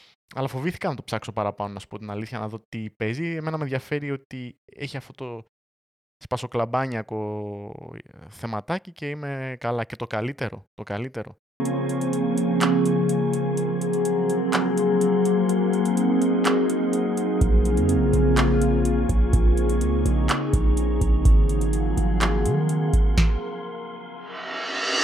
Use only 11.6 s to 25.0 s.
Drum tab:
HH |x-xxx-x-x-x-x-x-|x-xxx-x-x-x-x-x-|x-xxx-x-x-x-x-x-|x-xxx-x-x-x-x-x-|
CP |--------x-------|--------x-------|--------x-------|--------x-------|
SD |----------------|----------------|----------------|----------------|
BD |----------------|----------------|----------------|o-------------o-|

HH |x-xxx-x-x-x-x-x-|x-xxx-x-x-x-x-x-|----------------|
CP |--------x-------|--------x-------|----------------|
SD |----------------|----------------|o---------------|
BD |o---------o---o-|o-------------o-|o---------------|